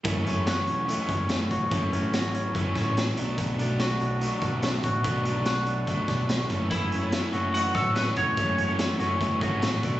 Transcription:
<<
  \new Staff \with { instrumentName = "Lead electric guitar" } { \time 4/4 \key fis \minor \tempo 4 = 144 r1 | r1 | r1 | r1 |
e'4. r8 fis'8 a'8 b'8 cis''8~ | cis''4 r2. | }
  \new Staff \with { instrumentName = "Clean electric guitar" } { \time 4/4 \key fis \minor fis,8 cis'8 fis'8 cis'8 a8 cis'8 a8 fis'8 | fis,8 cis'8 fis'8 cis'8 a8 cis'8 a8 b,8 | b,8 d'8 fis'8 d'8 a8 d'8 a8 fis'8 | b,8 d'8 fis'8 d'8 a8 d'8 a8 fis,8 |
fis,8 cis'8 a8 fis'8 a8 fis'8 a8 fis'8 | fis,8 cis'8 a8 fis'8 a8 fis'8 a8 b,8 | }
  \new Staff \with { instrumentName = "Overdriven electric guitar" } { \time 4/4 \key fis \minor <fis, cis e a cis'>8 <e a cis'>4. <cis e a cis'>2 | <fis, cis e a cis'>8 <e a cis'>4. <cis e a cis'>4. <b, fis a d'>8~ | <b, fis a d'>8 <fis a d'>4. <b, fis a d'>2 | <b, fis a d'>8 <fis a d'>4. <b, fis a d'>4. <fis, cis e a cis'>8 |
<cis e a cis'>8. <e a cis'>8. <cis e a cis'>4 <fis, cis e a cis'>8. <e a cis'>8. | <cis e a cis'>8. <e a cis'>8. <cis e a cis'>4 <fis, cis e a cis'>8. <e a cis'>16 <b, fis a d'>8 | }
  \new Staff \with { instrumentName = "Picked electric bass" } { \clef bass \time 4/4 \key fis \minor fis,,8 fis,,4 e,,8. r16 fis,,4 e,,8 | fis,,8. gis,,4~ gis,,16 fis,,8 a,,4 b,,8~ | b,,8 b,,4 b,,8. r16 b,,4 a,,8 | b,,8. b,,4~ b,,16 cis,8 b,,4 fis,,8 |
fis,,4~ fis,,16 r16 fis,,4 a,,4 e,,8 | fis,,4~ fis,,16 r16 fis,,4 gis,,8 a,,8 b,,8 | }
  \new DrumStaff \with { instrumentName = "Drums" } \drummode { \time 4/4 <hh bd>8 hh8 <hh sn>8 hh8 hh8 <hh bd>8 <hh sn>8 <hh bd>8 | <hh bd>8 hh8 <hh sn>8 hh8 <hh bd>8 <hh bd sn>8 <hh sn>8 hh8 | <hh bd>8 hh8 <hh sn>8 hh8 hh8 <hh bd>8 <hh sn>8 <hh bd>8 | <hh bd>8 hh8 <hh sn>8 hh8 <hh bd>8 <hh bd sn>8 <hh sn>8 <hh bd>8 |
<hh bd>8 hh8 <hh sn>8 hh8 hh8 <hh bd sn>8 <hh sn>8 <hh bd>8 | <hh bd>8 hh8 <hh sn>8 hh8 <hh bd>8 <hh bd>8 <hh sn>8 <hh bd>8 | }
>>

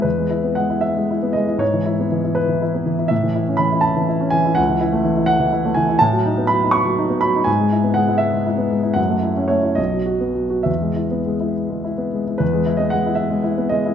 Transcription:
<<
  \new Staff \with { instrumentName = "Grand piano" } { \time 6/8 \key e \major \tempo 4. = 79 b'4 fis''8 e''4 dis''8 | cis''4. b'4. | e''4 b''8 a''4 gis''8 | fis''4. fis''4 gis''8 |
a''4 b''8 cis'''4 b''8 | gis''4 fis''8 e''8 r4 | fis''4 cis''8 dis''4. | e''4. r4. |
b'8. dis''16 fis''8 e''4 dis''8 | }
  \new Staff \with { instrumentName = "Grand piano" } { \time 6/8 \key e \major e,16 gis16 e'16 b16 gis16 e'8 gis16 e'16 b16 gis16 e'16 | gis,16 e16 e'16 b16 e16 e'8 e16 e'16 b16 e16 e'16 | a,16 e16 e'16 cis'16 e16 e'8 e16 e'16 cis'16 e16 e'16 | cis,16 e16 e'16 a16 e16 e'8 e16 e'16 a16 e16 e'16 |
a,16 fis16 dis'16 b16 fis16 dis'8 fis16 dis'16 b16 fis16 dis'16 | gis,16 gis16 e'16 b16 gis16 e'8 gis16 e'16 b16 gis16 e'16 | fis,16 a16 e'16 cis'16 a16 e'16 b,,16 fis16 fis'16 b16 fis16 fis'16 | e,16 gis16 e'16 b16 gis16 e'8 gis16 e'16 b16 gis16 e'16 |
e,16 gis16 e'16 b16 gis16 e'8 gis16 e'16 b16 gis16 e'16 | }
>>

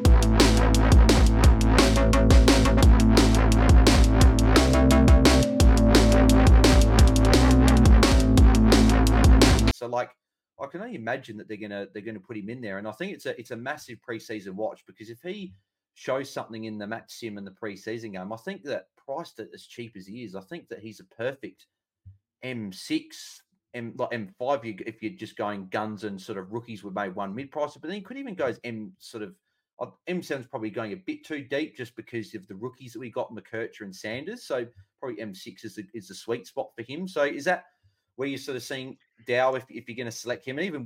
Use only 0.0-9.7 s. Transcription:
<<
  \new Staff \with { instrumentName = "Analog synth pad" } { \time 4/4 \key a \minor \tempo 4 = 173 << { b'1~ | b'1 | d''1~ | d''1~ |
d''1~ | d''1 | b'1 | } \\ { <a c'>1~ | <a c'>1~ | <a c'>1~ | <a c'>1~ |
<a c'>1~ | <a c'>1~ | <a c'>1 | } >> }
  \new Staff \with { instrumentName = "Wobble bass" } { \clef bass \time 4/4 \key a \minor a,,2~ a,,8 a,,4 a,,8~ | a,,4 r2. | a,,2~ a,,8 a,,4 a,,8~ | a,,4 r2. |
a,,2~ a,,8 a,,4 a,,8~ | a,,4 b,,4. a,,8 r4 | a,,2~ a,,8 a,,4 a,,8 | }
  \new Staff \with { instrumentName = "Wobble bass" } { \clef bass \time 4/4 \key a \minor r1 | r4 a,,4 a,,4. a,,8 | r1 | r4 c,2~ c,8 r8 |
r1 | r2. a,,4 | r1 | }
  \new DrumStaff \with { instrumentName = "Drums" } \drummode { \time 4/4 <hh bd>8 hh8 <hh sn>8 hh8 hh8 <hh bd>8 <hh sn>16 bd16 hh8 | <hh bd>8 hh8 <hh sn>8 hh8 hh8 <hh bd sn>8 <hh sn>8 hh8 | <hh bd>8 hh8 <hh sn>8 hh8 hh8 <hh bd>8 <hh sn>16 bd16 hh8 | <hh bd>8 hh8 <hh sn>8 hh8 hh8 <hh bd>8 <hh sn>8 hh8 |
<hh bd>8 hh8 <hh sn>8 hh8 hh8 <hh bd>8 <hh sn>16 bd16 hh8 | <hh bd>16 hh16 hh16 hh16 <hh sn>8 hh8 hh16 hh16 <hh bd>8 <hh sn>16 <hh bd>16 hh8 | <hh bd>8 hh8 <hh sn>8 hh8 hh8 <hh bd>8 <hh sn>16 bd16 hh16 sn16 | }
>>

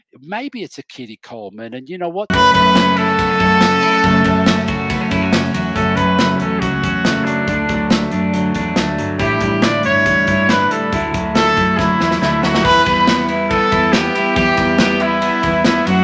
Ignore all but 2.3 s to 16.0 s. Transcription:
<<
  \new Staff \with { instrumentName = "Violin section" } { \time 4/4 \key e \dorian \tempo 4 = 140 b''8 b''4 a''2~ a''8~ | a''2. r4 | r1 | r1 |
r1 | r2. e''8 fis''8 | b''8 b''4 r8 a''4 g''4 | g''4 g''8 e''4. e''8 fis''8 | }
  \new Staff \with { instrumentName = "Trumpet" } { \time 4/4 \key e \dorian b'8 b'4 a'2~ a'8~ | a'2. r4 | a'8 b'8.~ b'32 b'32 a'8 fis'4. d'8~ | d'4. r2 r8 |
g'4 d''8 cis''4. b'8 a'8~ | a'8 r8 a'4 e'4 e'8 fis'8 | b'8 b'4 r8 a'4 g'4 | g'4 g'8 e'4. e'8 fis'8 | }
  \new Staff \with { instrumentName = "Clean electric guitar" } { \time 4/4 \key e \dorian fis,8 a8 cis'8 e'16 fis'16 b16 cis'16 fis'8 b16 cis'16 e'16 fis'16 | fis,8 a8 cis'8 fis'8 b16 cis'16 e'16 fis'16 cis'8 fis'8 | <fis, cis'>8 fis8 a8 cis'8 fis8 cis'8 a8 fis8 | <d d'>8 fis8 a8 d'8 fis8 d'8 a8 fis8 |
<a, e'>8 g8 d'8 e'8 g8 e'8 d'8 g8 | <d e'>8 fis8 a8 e'8 fis8 e'8 a8 fis8 | e8 g8 b8 e'8 b8 e'8 b8 e'8 | e8 g8 b8 e'8 b8 e'8 b8 fis8 | }
  \new Staff \with { instrumentName = "Steel-string acoustic guitar" } { \time 4/4 \key e \dorian <fis, cis fis a cis'>8 <fis a cis'>8 <cis fis a cis'>4. <fis a cis'>8 <cis fis a cis'>8 <fis a cis'>8 | <fis, cis fis a cis'>8 <fis a cis'>8 <cis fis a cis'>4. <fis a cis'>8 <cis fis a cis'>8 <fis a cis'>8 | <fis, cis fis a cis'>8 <fis a cis'>8 <fis, cis fis a cis'>8 <fis a cis'>8 <cis fis a cis'>8 <fis a cis'>8 <fis, cis fis a cis'>4 | <d fis a d'>8 <fis a d'>8 <d fis a d'>8 <fis a d'>8 <d fis a d'>8 <fis a d'>8 <d fis a d'>4 |
<a, d g d' e'>8 <g d' e'>8 <a, d g d' e'>8 <g d' e'>8 <d g d' e'>8 <g d' e'>8 <a, d g d' e'>4 | <d fis a e'>8 <fis a e'>8 <d fis a e'>8 <fis a e'>8 <d fis a e'>8 <fis a e'>8 <d fis a e'>4 | <e g b e'>8 <g b e'>8 <e g b e'>4. <g b e'>8 <e g b e'>8 <g b e'>8 | <e g b e'>8 <g b e'>8 <e g b e'>4. <g b e'>8 <e g b e'>8 <a cis' fis'>8 | }
  \new Staff \with { instrumentName = "Fingered electric bass" } { \clef bass \time 4/4 \key e \dorian fis,8 fis,4.~ fis,16 r16 fis,4 r8 | fis,8 fis,4.~ fis,16 r16 fis,4 e,8 | fis,8 fis,4 e,8 cis,8 e,4 r8 | d,8 d,4 fis,4 e,8 d,8 g,,8 |
a,,8 a,,4 g,,8 e,8 g,4 r8 | d,8 d,4 fis,4 e,8 d,8 d,8 | e,8 e,4.~ e,16 r16 e,4 r8 | e,8 e,4.~ e,16 r16 e,4 fis,8 | }
  \new DrumStaff \with { instrumentName = "Drums" } \drummode { \time 4/4 <bd cymr>8 <bd cymr>8 <cymr sn>8 cymr8 <bd cymr>8 <bd cymr>8 <cymr sn>8 cymr8 | <bd cymr>8 <bd cymr>8 <cymr sn>8 <bd cymr>8 <bd cymr>8 <bd cymr>8 <cymr sn>8 cymr8 | <hh bd>8 <hh bd>8 <hh sn>8 hh8 <hh bd>8 <hh bd>8 <hh sn>8 hh8 | <hh bd>8 <hh bd>8 <hh sn>8 hh8 hh8 <hh bd>8 <hh sn>8 hh8 |
<hh bd>8 <hh bd>8 <hh sn>8 hh8 <hh bd>8 <hh bd>8 <hh sn>8 hh8 | <hh bd>8 <hh bd>8 <hh sn>8 <hh bd>8 <bd sn>8 sn16 sn16 sn8 sn16 sn16 | <cymc bd>8 <bd cymr>8 <cymr sn>8 cymr8 <bd cymr>8 <bd cymr>8 <cymr sn>8 cymr8 | <bd cymr>8 <bd cymr>8 <cymr sn>8 cymr8 cymr8 <bd cymr>8 <cymr sn>8 cymr8 | }
>>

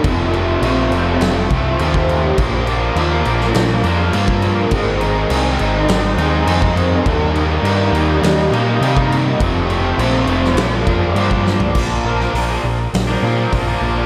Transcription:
<<
  \new Staff \with { instrumentName = "Overdriven electric guitar" } { \time 4/4 \key bes \major \tempo 4 = 102 <f, c f a c'>8 <f a c'>8 <c f a c'>8 <f a c'>4 <f a c'>8 <c f a c'>4 | <bes, f bes d'>8 <f bes d'>8 <bes, f bes d'>8 <f bes d'>4 <f bes d'>8 <bes, f bes d'>4 | <aes, ees aes c' ees'>8 <aes c' ees'>8 <ees aes c' ees'>8 <aes c' ees'>4 <aes c' ees'>8 <ees aes c' ees'>4 | <ees g bes ees'>8 <g bes ees'>8 <ees g bes ees'>8 <g bes ees'>4 <g bes ees'>8 <ees g bes ees'>4 |
<f, c f a c'>8 <f a c'>8 <c f a c'>8 <f a c'>8 <bes, f bes d'>8 <f bes d'>8 <bes, f bes d'>4 | <bes, f bes d'>8 <bes, f bes d'>16 <f bes d'>16 <bes, f bes d'>16 <f bes d'>8. r16 <f bes d'>16 <bes, f bes d'>8 <bes, f bes d'>16 <f bes d'>16 <bes, f bes d'>16 <f bes d'>16 | }
  \new Staff \with { instrumentName = "Picked electric bass" } { \clef bass \time 4/4 \key bes \major f,,4 bes,,8 f,,8 f,,8 c,8 ees,4 | bes,,4 ees,8 bes,,8 bes,,8 f,8 g,4 | aes,,4 c,8 aes,,8 aes,,8 ees,8 f,4 | ees,4 g,8 ees,8 ees,8 bes,8 c4 |
f,,4 bes,,8 f,,8 bes,,8 f,8 g,4 | bes,,8 bes,,8 bes,,8 bes,,8 bes,,8 bes,8 bes,,8 bes,,8 | }
  \new DrumStaff \with { instrumentName = "Drums" } \drummode { \time 4/4 <cymc bd>8 cymc8 cymc8 cymc8 <cymc sn>8 <cymc bd>8 cymc16 bd16 cymc8 | <cymc bd>8 cymc8 cymc8 cymc16 sn16 <cymc sn>8 cymc8 cymc16 bd16 cymc8 | <cymc bd>8 cymc8 cymc8 cymc8 <cymc sn>8 cymc8 cymc16 bd16 cymc8 | <cymc bd>8 cymc8 cymc8 cymc8 <cymc sn>8 cymc8 cymc16 bd16 cymc8 |
<cymc bd>8 cymc8 cymc8 cymc16 sn16 <cymc sn>8 <cymc bd>8 cymc16 bd16 sn16 tomfh16 | <cymc bd>8. sn16 hho4 <hho sn>4 <hho bd>4 | }
>>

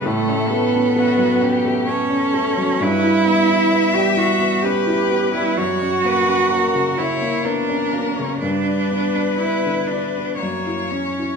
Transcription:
<<
  \new Staff \with { instrumentName = "Violin" } { \time 3/4 \key fis \phrygian \tempo 4 = 64 a'4 fis'8 g'8 a'4 | b'8 e''4. b'4 | cis''8 b'8 ais'8 cis''8 ais'4 | b'2 cis''4 | }
  \new Staff \with { instrumentName = "Cello" } { \time 3/4 \key fis \phrygian a8 b4. cis'4 | e'4~ e'16 g'16 fis'8 g'8. e'16 | fis'4. e'8 d'8. cis'16 | d'4 e'8 d'8 ais8 cis'8 | }
  \new Staff \with { instrumentName = "Grand piano" } { \time 3/4 \key fis \phrygian a,16 cis'16 a16 cis'16 a16 fis16 cis'16 a16 b16 cis'16 a16 fis16 | g,16 e'16 b16 e'16 b16 g16 e'16 b16 cis'16 e'16 b16 g16 | fis,16 cis'16 ais16 cis'16 ais16 cis16 cis'16 ais16 b16 cis'16 ais16 cis16 | g,16 d'16 b16 d'16 b16 d16 d'16 b16 fis,16 e'16 cis'16 e'16 | }
>>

